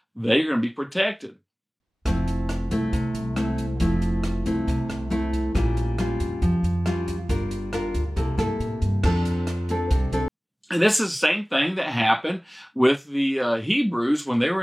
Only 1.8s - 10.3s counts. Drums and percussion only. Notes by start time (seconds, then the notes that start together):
2.05 kick, cross-stick, closed hi-hat
2.28 closed hi-hat
2.49 cross-stick, closed hi-hat
2.71 kick, closed hi-hat
2.93 kick, closed hi-hat
3.15 closed hi-hat
3.36 cross-stick, closed hi-hat
3.58 kick, closed hi-hat
3.80 kick, closed hi-hat
4.02 closed hi-hat
4.24 cross-stick, closed hi-hat
4.46 kick, closed hi-hat
4.68 kick, closed hi-hat
4.90 cross-stick, closed hi-hat
5.11 closed hi-hat
5.33 kick, closed hi-hat
5.55 kick, cross-stick, closed hi-hat
5.77 closed hi-hat
5.98 cross-stick, closed hi-hat
6.20 kick, closed hi-hat
6.42 kick, closed hi-hat
6.64 closed hi-hat
6.86 cross-stick, closed hi-hat
7.08 kick, closed hi-hat
7.29 kick, closed hi-hat
7.51 closed hi-hat
7.73 cross-stick, closed hi-hat
7.94 kick, closed hi-hat
8.16 kick, closed hi-hat
8.39 cross-stick, closed hi-hat
8.60 closed hi-hat
8.82 kick, closed hi-hat
9.04 kick, cross-stick, crash
9.25 closed hi-hat
9.47 cross-stick, closed hi-hat
9.69 closed hi-hat
9.91 kick, closed hi-hat
10.13 closed hi-hat